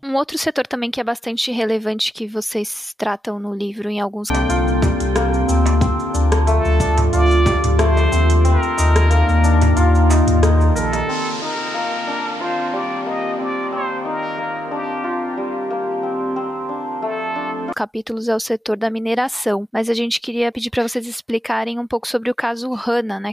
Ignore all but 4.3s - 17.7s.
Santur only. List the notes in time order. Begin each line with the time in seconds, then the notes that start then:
Already playing: G3 A#3 C4 D4 F4
4.49 F4
4.83 G3
5.16 A#3
5.48 C4
5.81 C4
6.14 D4
6.47 A3
6.80 D4
7.13 F4
7.46 G3
7.79 A3
8.12 C4
8.45 C4
8.78 D#4
9.10 A#3
9.43 D4
9.76 F4
10.09 D#4
10.42 D#4
10.75 A#4
11.08 C4
11.42 D#4
11.74 A#3
12.07 D4
12.40 F4
12.73 G3
13.06 A#3
13.39 C4
13.72 C4
14.05 D#4
14.38 A#3
14.71 D4
15.04 F4
15.37 G3
15.70 A#3
16.03 C4
16.36 C4
16.69 D4
17.02 A3
17.36 D4
17.68 F4